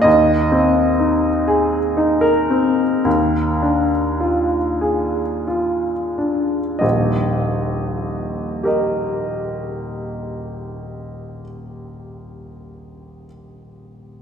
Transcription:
0.02 D#2 D#5
0.52 C4
1.00 D#4
1.48 G#4
1.97 D#4
2.21 A#4
2.50 C4
3.05 D#2
3.62 D4
4.20 F4
4.81 G#4
5.47 F4
6.18 D4
6.79 D#1 A#1 D#5
8.63 G4 A#4 D#5

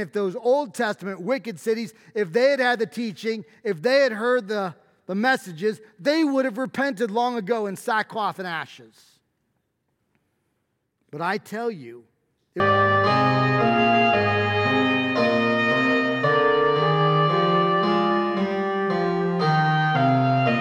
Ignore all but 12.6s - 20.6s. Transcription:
Already playing: G#2 D#4 G4 A#4 D5
12.60 G#2
13.04 G#3 D#4 G#4 D#5
13.08 C3 G#4
13.60 A#2 F5
14.13 G#2 D#5
14.65 C3
15.16 A#2 F4 A#4 D#5
15.70 C3
16.23 D3 A#4 D5
16.76 D#3 G#4
17.29 F3 G4
17.82 G#3 F4
18.36 G3 G4
18.89 F3
19.40 D#3 D#4 A#4 G5
19.94 C3 F5
20.46 A#2 D#5

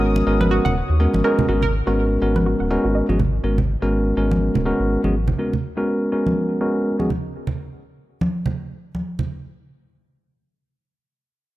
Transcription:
Already playing: G#1 G#3 B3 C#4 F#4 A#4 C#5 D#6
0.16 muted conga
0.27 G#1 G#3 B3 C#4 F#4 A#4
0.41 B4, high conga
0.51 F#4
0.65 D#1 F#5, low conga
0.90 D#2
1.00 G#3 B3 C#4 F#4 A#4
1.14 G#1, muted conga, high conga
1.24 G#3 B3 C#4 F#4 A#4
1.39 low conga
1.49 G#1 G#3 B3 C#4 F#4 A#4
1.62 A#4, low conga
1.87 G#1 G#3 B3 C#4 F#4 A#4
2.22 G#1 G#3 B3 C#4 F#4 A#4
2.36 B4, high conga
2.46 F#4
2.60 D#1 F#5
2.70 G#3 B3 C#4 F#4 A#4
2.85 G#1 F#4
2.95 D#5
3.09 G#1 G#3 B3 C#4 F#4 G#4, high conga
3.20 low conga
3.44 G#1 G#3 B3 C#4 F#4 A#4
3.58 low conga
3.82 G#1 G#3 B3 C#4 F#4 A#4
4.17 G#1 G#3 B3 C#4 F#4 A#4
4.31 high conga
4.55 D#1, low conga
4.66 G#3 B3 C#4 F#4 A#4
4.80 G#1
5.04 G#1 G#3 B3 C#4 F#4 G#4, high conga
5.28 low conga
5.39 G#3 B3 C#4 F#4 A#4
5.53 low conga
5.77 G#3 B3 C#4 F#4 A#4
6.12 G#3 B3 C#4 F#4 A#4
6.26 high conga
6.61 G#3 B3 C#4 F#4 A#4
6.99 G#3 B3 C#4 F#4 G#4, high conga
7.10 low conga
7.47 low conga
8.21 high conga
8.46 low conga
8.95 high conga
9.19 low conga

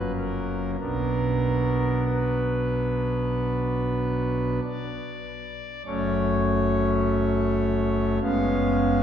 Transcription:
Already playing: F#1 F#2 F#3 A#3 C#4 B4
0.16 A#4
0.80 B1 B2 F#3 B3 D4 A#4
2.09 B4
4.63 D5
5.86 F#1 F#2 F#3 A3 C#4 C#5
8.21 F#1 F#2 G#3 B3 C#4 F5

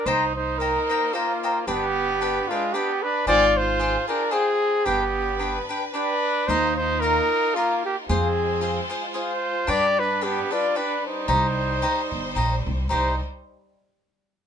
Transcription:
0.06 C2 A#3 D#4 C5 D#5 G5 A#5
0.36 D#4 C5
0.59 D#4 A#4 C5 D#5 G5 A#5
0.89 C5 D#5 G5 A#5
1.13 A#3 F4 C5 D#5 G5 A#5
1.43 C5 D#5 G5 A#5
1.66 G1 B3 D4 G4 B4 D5 G5
2.21 D4 B4 D5 G5
2.48 G#3 D4 F4 B4 D5 G5
2.73 B3 D4 G4 B4 D5 G5
3.03 D4 B4
3.26 G#1 F4 G#4 C5 D5 F5 G5
3.57 F4 C5
3.79 G#4 C5 F5 G5
4.08 D4 G#4 A#4 C5 F5 G5
4.31 C4 G#4 C5 F5 G5
4.85 G1 B3 D4 G4 B4 G5
5.39 D4 G4 B4 G5
5.69 D4 G4 B4 G5
5.93 D4 G4 B4 G5
6.47 D#2 D#4 F4 A#4 C5 D#5 F5
6.76 D#4 C5
7.01 D#4 F4 A#4 D#5 F5
7.55 A#3 F4 A#4 D#5 F5
7.85 A#3 G4
8.08 F2 G#3 C4 F4 G#4 C5 F5
8.61 F4 G#4 C5 F5
8.90 F4 G#4 C5 F5
9.14 F4 G#4 C5 F5
9.67 G2 G3 D4 G4 B4 D5
10.00 D4 B4
10.21 B3 D4 G4 B4 D5
10.51 D4 F4 G4 B4 D5
10.75 D4 G4 B4 D5
11.06 D#4 C5
11.28 C2 D#4 G4 C5 D#5
11.82 D#4 G4 C5 D#5
12.12 G1
12.35 A#1 D#4 G4 C5 D#5
12.66 C2
12.89 C2 G3 D#4 G4 C5 D#5

